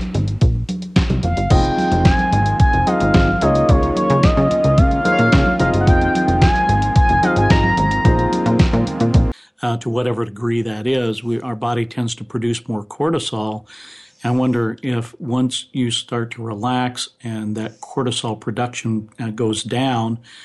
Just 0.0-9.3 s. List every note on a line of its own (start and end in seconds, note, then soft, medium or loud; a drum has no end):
0.01 closed hi-hat soft
0.01 muted conga soft
0.01 high conga medium
0.14 0.37 G#1 medium
0.14 closed hi-hat medium
0.14 low conga medium
0.28 closed hi-hat soft
0.41 0.64 A#1 medium
0.41 kick loud
0.41 closed hi-hat medium
0.41 muted conga soft
0.55 muted conga soft
0.69 closed hi-hat medium
0.69 high conga medium
0.82 closed hi-hat soft
0.96 kick loud
0.96 snare loud
0.96 closed hi-hat medium
0.96 muted conga soft
1.10 1.21 C2 medium
1.10 closed hi-hat soft
1.10 muted conga soft
1.10 high conga medium
1.23 1.35 F1 loud
1.23 1.53 F5 medium
1.23 closed hi-hat medium
1.23 low conga medium
1.37 1.48 G1 medium
1.37 closed hi-hat medium
1.50 1.73 F1 loud
1.50 3.40 D#3 medium
1.50 3.40 F3 medium
1.50 3.40 G#3 medium
1.50 2.06 C4 medium
1.50 3.40 C4 medium
1.50 2.06 D#4 medium
1.50 8.01 F4 medium
1.50 2.06 F4 medium
1.50 2.07 G#4 medium
1.50 2.07 D#5 medium
1.50 2.05 G5 loud
1.50 kick loud
1.50 closed hi-hat medium
1.50 crash loud
1.50 muted conga soft
1.50 low conga medium
1.64 closed hi-hat soft
1.78 closed hi-hat medium
1.78 high conga medium
1.92 2.14 F1 loud
1.92 closed hi-hat soft
1.92 high conga medium
2.05 2.56 G#5 medium
2.05 kick loud
2.05 snare loud
2.05 closed hi-hat medium
2.19 closed hi-hat soft
2.19 muted conga soft
2.19 high conga medium
2.33 2.55 G#1 loud
2.33 closed hi-hat medium
2.33 low conga medium
2.46 closed hi-hat medium
2.59 2.89 G#5 loud
2.59 kick loud
2.59 closed hi-hat medium
2.59 muted conga soft
2.73 2.85 F1 medium
2.73 closed hi-hat soft
2.87 3.29 C4 medium
2.87 3.29 D#4 medium
2.87 3.29 F4 medium
2.87 3.29 G#4 medium
2.87 3.29 D#5 medium
2.87 3.43 F5 loud
2.87 closed hi-hat medium
2.87 high conga medium
3.00 3.12 G#1 loud
3.00 closed hi-hat medium
3.14 3.36 G#1 loud
3.14 kick loud
3.14 snare loud
3.14 closed hi-hat loud
3.28 high conga medium
3.41 3.64 C#2 loud
3.41 9.32 D#3 medium
3.41 8.01 G#3 medium
3.41 5.57 A#3 medium
3.41 4.29 A#3 medium
3.41 5.58 C#4 medium
3.41 4.29 D#4 medium
3.41 4.29 F4 medium
3.41 4.29 G#4 medium
3.41 4.29 C#5 medium
3.41 3.71 D#5 medium
3.41 closed hi-hat medium
3.41 low conga medium
3.55 closed hi-hat medium
3.69 3.91 C#2 loud
3.69 3.96 C#5 loud
3.69 kick loud
3.69 closed hi-hat medium
3.69 muted conga soft
3.69 low conga medium
3.82 closed hi-hat soft
3.82 muted conga soft
3.96 4.25 C#5 medium
3.96 closed hi-hat medium
3.96 high conga medium
4.10 4.21 C#3 loud
4.10 closed hi-hat medium
4.10 high conga medium
4.23 4.29 C#3 medium
4.23 4.80 D#5 medium
4.23 kick loud
4.23 snare loud
4.23 closed hi-hat medium
4.23 muted conga soft
4.37 4.48 C#3 loud
4.37 closed hi-hat soft
4.37 muted conga soft
4.37 high conga medium
4.51 closed hi-hat medium
4.51 low conga medium
4.64 4.79 C#2 medium
4.64 closed hi-hat medium
4.78 5.00 C#3 loud
4.78 5.04 F5 loud
4.78 kick loud
4.78 closed hi-hat medium
4.78 muted conga soft
4.91 closed hi-hat soft
4.91 muted conga soft
5.05 5.47 A#3 medium
5.05 5.47 D#4 medium
5.05 5.47 F4 medium
5.05 5.47 G#4 medium
5.05 5.12 C5 medium
5.05 5.56 F5 loud
5.05 closed hi-hat medium
5.05 high conga medium
5.12 5.50 C#5 medium
5.18 5.30 A#2 loud
5.18 closed hi-hat soft
5.32 5.44 C#3 loud
5.32 kick loud
5.32 snare loud
5.32 closed hi-hat medium
5.46 muted conga soft
5.46 high conga medium
5.59 5.71 F1 loud
5.59 8.03 F3 medium
5.59 6.47 C4 medium
5.59 9.32 C4 medium
5.59 6.47 D#4 medium
5.59 6.47 F4 medium
5.59 6.47 G#4 medium
5.59 6.47 D#5 medium
5.59 5.69 F5 loud
5.59 closed hi-hat medium
5.59 low conga medium
5.73 5.89 G1 medium
5.73 closed hi-hat medium
5.81 5.88 F#5 medium
5.87 6.09 F1 loud
5.87 6.42 G5 loud
5.87 kick loud
5.87 closed hi-hat medium
5.87 muted conga soft
5.87 low conga medium
6.01 closed hi-hat soft
6.01 muted conga soft
6.15 closed hi-hat medium
6.15 high conga medium
6.28 6.50 F1 loud
6.28 closed hi-hat soft
6.28 high conga medium
6.42 6.93 G#5 loud
6.42 kick loud
6.42 snare loud
6.42 closed hi-hat medium
6.55 closed hi-hat soft
6.55 high conga medium
6.69 6.91 G#1 loud
6.69 closed hi-hat medium
6.69 low conga medium
6.82 closed hi-hat medium
6.96 7.25 G#5 loud
6.96 kick loud
6.96 closed hi-hat medium
6.96 muted conga soft
7.09 7.21 F1 medium
7.09 closed hi-hat soft
7.09 muted conga soft
7.23 7.65 C4 medium
7.23 7.65 D#4 medium
7.23 7.65 F4 medium
7.23 7.65 G#4 medium
7.23 7.65 D#5 medium
7.23 7.37 F5 loud
7.23 closed hi-hat medium
7.23 high conga medium
7.36 7.48 G#1 medium
7.36 7.50 G#5 loud
7.36 closed hi-hat medium
7.50 7.73 G#1 loud
7.50 7.76 A#5 loud
7.50 kick loud
7.50 snare loud
7.50 closed hi-hat medium
7.64 muted conga soft
7.64 high conga medium
7.77 8.00 G#1 loud
7.77 8.56 A#5 loud
7.77 closed hi-hat medium
7.77 low conga medium
7.91 closed hi-hat medium
8.04 8.27 A#1 loud
8.04 9.32 G#3 medium
8.04 8.61 A#3 medium
8.04 9.32 A#3 medium
8.04 8.61 D#4 medium
8.04 8.61 F4 medium
8.04 9.32 F4 medium
8.04 8.61 G#4 medium
8.04 8.61 C5 medium
8.04 kick loud
8.04 closed hi-hat medium
8.04 muted conga soft
8.04 low conga medium
8.18 closed hi-hat soft
8.18 muted conga soft
8.32 closed hi-hat medium
8.32 high conga medium
8.46 8.57 A#2 loud
8.46 closed hi-hat soft
8.46 high conga medium
8.59 kick loud
8.59 snare loud
8.59 closed hi-hat medium
8.73 8.84 A#2 loud
8.73 closed hi-hat soft
8.73 muted conga soft
8.73 high conga medium
8.87 closed hi-hat medium
8.87 low conga medium
9.00 9.12 A#2 loud
9.00 closed hi-hat medium
9.14 9.25 A#1 loud
9.14 kick loud
9.14 closed hi-hat medium
9.14 muted conga soft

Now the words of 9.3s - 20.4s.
uh, to whatever degree that is, we, our body tends to produce more cortisol. I wonder if once you start to relax and that cortisol production uh, goes down,